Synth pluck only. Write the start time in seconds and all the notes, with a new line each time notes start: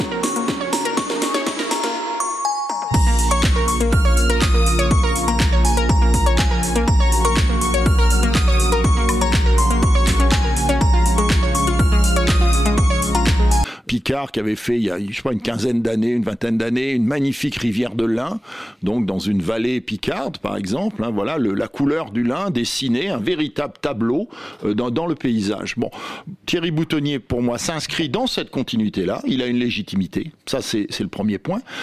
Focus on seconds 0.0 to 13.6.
0.11 A#4
0.36 A#3
0.61 C#5
0.85 A#4
1.10 A#3
1.34 C#5
1.59 A#4
1.84 A#3
3.07 A#3
3.31 C#5
3.56 A#4
3.80 A#3
4.05 C#5
4.30 A#4
4.54 A#3
4.79 C#5
5.03 A#4
5.28 A#3
5.53 C#5
5.77 A#4
6.02 A#3
6.26 C#5
6.51 A#4
6.76 A#3
7.00 C#5
7.25 A#4
7.49 A#3
7.74 C#5
7.99 A#4
8.23 A#3
8.48 C#5
8.72 A#4
8.97 A#3
9.21 C#5
9.46 A#4
9.70 A#3
9.95 C#5
10.20 C#4
10.44 A#4
10.69 C#4
10.93 F4
11.18 G#3
11.43 C#5
11.67 F4
11.92 G#3
12.16 C#5
12.41 F4
12.66 G#3
12.90 C#5
13.15 F4
13.39 G#3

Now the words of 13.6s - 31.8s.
picard qui avait fait il y a, sais pas, une quinzaine d'années, une vingtaine d'années, une magnifique rivière de lin, donc dans une vallée picarde, par exemple. Hein, voilà, la couleur du lin dessinée, un véritable tableau euh, dans, dans le paysage. Bon, Thierry Boutonnier, pour moi, s'inscrit dans cette continuité-là. Il a une légitimité. Ça, c'est le premier point.